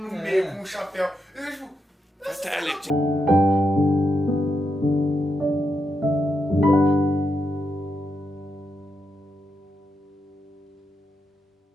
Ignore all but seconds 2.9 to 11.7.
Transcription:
2.90 3.25 F#2 medium
2.90 3.31 D3 medium
2.90 3.25 F#3 medium
2.90 3.27 A3 soft
2.90 3.31 D5 medium
2.90 3.31 E5 medium
2.90 3.31 F#5 medium
2.90 3.27 G5 medium
3.27 6.49 G2 soft
3.27 5.97 B4 medium
3.27 5.96 G5 medium
3.76 4.80 D3 soft
4.28 6.58 B3 soft
4.82 6.00 D3 soft
5.40 6.57 D4 soft
5.40 5.97 D5 soft
6.02 6.54 D3 soft
6.02 6.58 E5 soft
6.50 10.61 G2 soft
6.55 10.66 D3 soft
6.59 10.70 G3 soft
6.59 10.73 B5 medium
6.64 10.74 D4 soft
6.68 10.79 B4 soft
6.73 10.84 F#5 soft

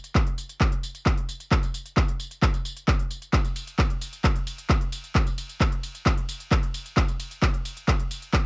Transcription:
0.04 closed hi-hat medium
0.04 tambourine soft
0.15 kick loud
0.15 clap loud
0.15 closed hi-hat medium
0.15 tambourine soft
0.27 closed hi-hat medium
0.38 open hi-hat loud
0.38 tambourine medium
0.49 closed hi-hat medium
0.49 tambourine soft
0.61 kick loud
0.61 clap loud
0.61 closed hi-hat medium
0.61 tambourine soft
0.72 closed hi-hat medium
0.83 open hi-hat loud
0.83 tambourine medium
0.95 closed hi-hat medium
0.95 tambourine soft
1.06 kick loud
1.06 clap loud
1.06 closed hi-hat medium
1.06 tambourine soft
1.17 closed hi-hat medium
1.29 open hi-hat loud
1.29 tambourine medium
1.40 closed hi-hat medium
1.40 tambourine soft
1.51 kick loud
1.51 clap loud
1.51 closed hi-hat medium
1.51 tambourine soft
1.63 closed hi-hat medium
1.63 tambourine soft
1.74 open hi-hat loud
1.74 tambourine medium
1.86 closed hi-hat medium
1.86 tambourine soft
1.97 kick loud
1.97 clap loud
1.97 closed hi-hat medium
1.97 tambourine soft
2.08 closed hi-hat medium
2.20 open hi-hat loud
2.20 tambourine medium
2.31 closed hi-hat medium
2.31 tambourine soft
2.42 kick loud
2.42 clap loud
2.42 closed hi-hat medium
2.42 tambourine soft
2.54 closed hi-hat medium
2.54 tambourine soft
2.65 open hi-hat loud
2.65 tambourine medium
2.76 closed hi-hat medium
2.76 tambourine soft
2.88 kick loud
2.88 clap loud
2.88 closed hi-hat medium
2.88 tambourine soft
2.99 closed hi-hat medium
3.11 open hi-hat loud
3.11 tambourine medium
3.22 closed hi-hat medium
3.22 tambourine soft
3.33 kick loud
3.33 clap loud
3.33 closed hi-hat medium
3.33 ride medium
3.33 tambourine soft
3.45 closed hi-hat medium
3.45 tambourine soft
3.56 open hi-hat loud
3.56 ride medium
3.56 tambourine medium
3.67 closed hi-hat medium
3.67 tambourine soft
3.79 kick loud
3.79 clap loud
3.79 closed hi-hat medium
3.79 ride medium
3.79 tambourine soft
3.90 closed hi-hat medium
4.01 open hi-hat loud
4.01 ride medium
4.01 tambourine medium
4.13 closed hi-hat medium
4.13 tambourine soft
4.24 kick loud
4.24 clap loud
4.24 closed hi-hat medium
4.24 ride medium
4.24 tambourine soft
4.36 closed hi-hat medium
4.47 open hi-hat loud
4.47 ride medium
4.47 tambourine medium
4.58 closed hi-hat medium
4.58 tambourine soft
4.70 kick loud
4.70 clap loud
4.70 closed hi-hat medium
4.70 ride medium
4.70 tambourine soft
4.81 closed hi-hat medium
4.92 open hi-hat loud
4.92 ride medium
4.92 tambourine medium
5.04 closed hi-hat medium
5.04 tambourine soft
5.15 kick loud
5.15 clap loud
5.15 closed hi-hat medium
5.15 ride medium
5.15 tambourine soft
5.27 closed hi-hat medium
5.27 tambourine soft
5.38 open hi-hat loud
5.38 ride medium
5.38 tambourine medium
5.49 closed hi-hat medium
5.49 tambourine soft
5.61 kick loud
5.61 clap loud
5.61 closed hi-hat medium
5.61 ride medium
5.61 tambourine soft
5.72 closed hi-hat medium
5.83 open hi-hat loud
5.83 ride medium
5.83 tambourine medium
5.95 closed hi-hat medium
5.95 tambourine soft
6.06 kick loud
6.06 clap loud
6.06 closed hi-hat medium
6.06 ride medium
6.06 tambourine soft
6.17 closed hi-hat medium
6.29 open hi-hat loud
6.29 ride medium
6.29 tambourine medium
6.40 closed hi-hat medium
6.40 tambourine soft
6.51 kick loud
6.51 clap loud
6.51 closed hi-hat medium
6.51 ride medium
6.51 tambourine soft
6.63 closed hi-hat medium
6.74 open hi-hat loud
6.74 ride medium
6.74 tambourine medium
6.86 closed hi-hat medium
6.86 tambourine soft
6.97 kick loud
6.97 clap loud
6.97 closed hi-hat medium
6.97 ride medium
6.97 tambourine soft
7.08 closed hi-hat medium
7.08 tambourine soft
7.20 open hi-hat loud
7.20 ride medium
7.20 tambourine medium
7.31 closed hi-hat medium
7.31 tambourine soft
7.42 kick loud
7.42 clap loud
7.42 closed hi-hat medium
7.42 ride medium
7.42 tambourine soft
7.54 closed hi-hat medium
7.65 open hi-hat loud
7.65 ride medium
7.65 tambourine medium
7.77 closed hi-hat medium
7.77 tambourine soft
7.88 kick loud
7.88 clap loud
7.88 closed hi-hat medium
7.88 ride medium
7.88 tambourine soft
7.99 closed hi-hat medium
8.11 open hi-hat loud
8.11 ride medium
8.11 tambourine medium
8.22 closed hi-hat medium
8.22 tambourine soft
8.33 kick loud
8.33 clap loud
8.33 closed hi-hat medium
8.33 ride medium
8.33 tambourine soft

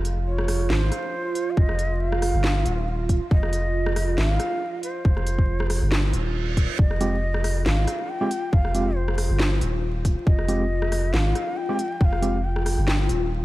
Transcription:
0.00 0.69 F1 loud
0.00 6.78 F4 medium
0.05 closed hi-hat medium
0.27 0.71 C#5 medium
0.39 cross-stick medium
0.48 cross-stick medium
0.48 open hi-hat medium
0.70 0.90 G#1 medium
0.70 1.52 C5 loud
0.70 snare loud
0.92 cross-stick medium
0.92 closed hi-hat medium
1.35 closed hi-hat medium
1.51 1.58 F5 medium
1.57 2.33 F1 loud
1.57 2.02 D#5 loud
1.57 kick loud
1.69 cross-stick medium
1.79 closed hi-hat medium
2.00 2.13 E5 loud
2.12 3.09 F5 loud
2.12 cross-stick medium
2.22 cross-stick medium
2.22 open hi-hat loud
2.34 2.65 G1 medium
2.44 snare loud
2.66 3.20 D#1 medium
2.66 closed hi-hat medium
3.09 kick medium
3.09 closed hi-hat medium
3.31 4.17 F1 loud
3.31 4.20 D#5 loud
3.31 kick loud
3.43 cross-stick medium
3.53 closed hi-hat medium
3.86 cross-stick medium
3.96 cross-stick medium
3.96 open hi-hat loud
4.18 4.38 G#1 medium
4.18 4.30 E5 loud
4.18 snare loud
4.30 4.83 F5 loud
4.40 cross-stick medium
4.40 closed hi-hat medium
4.83 6.31 C5 loud
4.83 closed hi-hat medium
5.05 5.80 F1 loud
5.05 kick loud
5.17 cross-stick medium
5.27 closed hi-hat medium
5.39 kick medium
5.60 cross-stick medium
5.70 cross-stick medium
5.70 open hi-hat medium
5.82 6.13 G1 medium
5.92 snare loud
5.92 reverse cymbal medium
6.13 6.67 D#1 medium
6.13 closed hi-hat medium
6.57 kick medium
6.57 closed hi-hat medium
6.79 7.65 F1 loud
6.79 13.44 F4 medium
6.79 7.62 D#5 loud
6.79 kick loud
6.91 cross-stick medium
7.01 7.15 G#3 medium
7.01 7.16 C4 medium
7.01 7.16 F4 medium
7.01 7.15 G4 medium
7.01 closed hi-hat medium
7.34 cross-stick medium
7.44 cross-stick medium
7.44 open hi-hat loud
7.66 7.86 G#1 medium
7.66 8.11 F5 loud
7.66 snare loud
7.88 cross-stick medium
7.88 closed hi-hat medium
8.10 8.54 G5 loud
8.21 8.29 G#3 medium
8.21 8.29 C4 medium
8.21 8.29 F4 medium
8.21 8.29 G4 medium
8.31 closed hi-hat medium
8.53 9.28 F1 loud
8.53 8.98 F5 loud
8.53 kick loud
8.65 cross-stick medium
8.75 8.89 G#3 medium
8.75 8.89 C4 medium
8.75 8.89 F4 medium
8.75 8.89 G4 medium
8.75 closed hi-hat medium
8.96 9.83 C5 medium
9.08 cross-stick medium
9.18 cross-stick medium
9.18 open hi-hat medium
9.30 9.61 G1 medium
9.40 snare loud
9.61 10.15 D#1 medium
9.61 closed hi-hat medium
10.05 kick medium
10.05 closed hi-hat medium
10.26 11.12 F1 loud
10.26 11.15 D#5 loud
10.26 kick loud
10.39 cross-stick medium
10.48 10.63 G#3 medium
10.48 10.63 C4 medium
10.48 10.63 F4 medium
10.48 10.63 G4 medium
10.48 closed hi-hat medium
10.82 cross-stick medium
10.92 cross-stick medium
10.92 open hi-hat medium
11.13 11.34 G#1 medium
11.13 11.58 F5 loud
11.13 snare loud
11.35 cross-stick medium
11.35 closed hi-hat medium
11.57 12.01 G5 loud
11.69 11.77 G#3 medium
11.69 11.77 C4 medium
11.69 11.77 F4 medium
11.69 11.77 G4 loud
11.79 closed hi-hat medium
12.01 12.76 F1 loud
12.01 12.06 G5 loud
12.01 kick loud
12.05 12.45 F5 loud
12.13 cross-stick medium
12.22 12.37 G#3 medium
12.22 12.37 C4 medium
12.22 12.37 F4 medium
12.22 12.37 G4 medium
12.22 closed hi-hat medium
12.44 13.31 G5 medium
12.56 cross-stick medium
12.66 cross-stick medium
12.66 open hi-hat medium
12.78 13.09 G1 loud
12.88 snare loud
13.09 13.44 D#1 medium
13.09 closed hi-hat medium

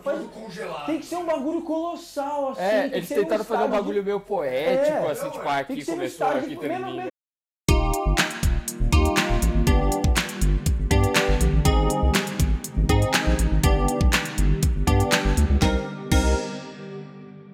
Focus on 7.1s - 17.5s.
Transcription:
7.68 7.92 D#1 loud
7.68 9.65 D#3 medium
7.68 11.61 G3 medium
7.68 9.65 A#3 medium
7.68 8.28 D#4 medium
7.68 9.65 F4 medium
7.68 8.28 F4 medium
7.68 8.28 G4 medium
7.68 kick loud
7.68 closed hi-hat loud
7.94 closed hi-hat medium
8.06 8.13 G1 medium
8.18 snare medium
8.18 clap loud
8.18 closed hi-hat medium
8.31 closed hi-hat medium
8.43 8.58 D#1 medium
8.43 kick medium
8.43 closed hi-hat medium
8.68 closed hi-hat medium
8.80 8.88 D#1 loud
8.92 9.08 D#2 medium
8.92 9.37 D#4 medium
8.92 9.37 F4 medium
8.92 9.37 G4 loud
8.92 kick medium
8.92 closed hi-hat medium
9.05 closed hi-hat soft
9.17 snare medium
9.17 clap loud
9.17 closed hi-hat medium
9.30 9.37 D#1 medium
9.42 9.50 A1 loud
9.42 closed hi-hat medium
9.55 9.62 G#1 medium
9.67 9.90 G1 loud
9.67 11.63 D3 medium
9.67 10.26 B3 medium
9.67 11.63 B3 medium
9.67 10.26 D4 medium
9.67 11.63 G4 medium
9.67 10.26 G4 medium
9.67 kick loud
9.67 closed hi-hat loud
9.92 closed hi-hat medium
10.04 10.12 B1 medium
10.04 kick medium
10.16 snare medium
10.16 clap loud
10.16 closed hi-hat medium
10.29 closed hi-hat medium
10.41 10.57 G1 loud
10.41 closed hi-hat medium
10.66 kick medium
10.66 closed hi-hat medium
10.79 10.86 G1 loud
10.91 11.06 G2 loud
10.91 11.35 B3 medium
10.91 11.35 D4 medium
10.91 11.35 G4 loud
10.91 kick medium
10.91 closed hi-hat medium
11.04 closed hi-hat soft
11.16 snare medium
11.16 clap loud
11.16 closed hi-hat loud
11.28 11.36 G1 medium
11.41 11.48 A#1 loud
11.41 closed hi-hat medium
11.53 11.61 A1 medium
11.65 11.88 G#1 loud
11.65 13.62 C3 medium
11.65 13.62 D#3 medium
11.65 13.62 G#3 medium
11.65 12.24 C4 medium
11.65 12.24 D#4 medium
11.65 13.62 D#4 medium
11.65 12.24 G#4 loud
11.65 kick loud
11.65 closed hi-hat loud
11.90 closed hi-hat medium
12.03 12.10 C2 medium
12.15 snare loud
12.15 clap loud
12.15 closed hi-hat medium
12.27 closed hi-hat medium
12.40 12.55 G#1 medium
12.40 kick medium
12.40 closed hi-hat medium
12.64 closed hi-hat loud
12.77 12.85 G#1 loud
12.89 13.05 G#2 loud
12.89 13.34 C4 medium
12.89 13.34 D#4 medium
12.89 13.34 G#4 loud
12.89 kick medium
12.89 closed hi-hat medium
13.02 closed hi-hat soft
13.14 snare medium
13.14 clap loud
13.14 closed hi-hat medium
13.27 13.34 A#1 medium
13.39 13.47 A1 loud
13.39 closed hi-hat medium
13.52 13.59 G#1 medium
13.63 13.87 G1 loud
13.63 15.60 D3 medium
13.63 15.60 G3 medium
13.63 14.23 B3 medium
13.63 15.60 B3 medium
13.63 14.23 D4 medium
13.63 15.60 G4 medium
13.63 14.23 G4 medium
13.63 kick loud
13.63 closed hi-hat loud
13.88 closed hi-hat medium
14.01 14.08 B1 medium
14.01 kick loud
14.13 snare medium
14.13 clap loud
14.13 closed hi-hat medium
14.25 closed hi-hat medium
14.38 14.54 G1 loud
14.38 closed hi-hat medium
14.63 kick loud
14.63 closed hi-hat medium
14.75 14.83 G1 loud
14.87 15.03 G2 loud
14.87 15.32 B3 medium
14.87 15.32 D4 medium
14.87 15.32 G4 medium
14.87 kick medium
14.87 closed hi-hat medium
15.00 closed hi-hat soft
15.12 snare medium
15.12 clap loud
15.12 closed hi-hat loud
15.25 15.33 G1 medium
15.37 15.45 D2 loud
15.37 closed hi-hat medium
15.50 15.57 C#2 medium
15.62 15.76 C2 medium
15.62 15.76 C4 medium
15.62 15.76 D#4 medium
15.62 15.76 A#4 medium
15.62 kick loud
15.62 snare medium
16.12 16.35 C2 loud
16.12 16.35 C4 medium
16.12 16.35 D#4 medium
16.12 16.35 A#4 medium
16.12 kick loud
16.12 crash medium

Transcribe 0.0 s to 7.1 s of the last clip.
Faz... Tudo congelado. Tem que ser um bagulho colossal, assim. É, tem que eles ser um tentaram fazer um bagulho meio poético, É. assim, Não, tipo, é. ah, Tem aqui que ser começou, estádio, aqui mesmo, mesmo termina.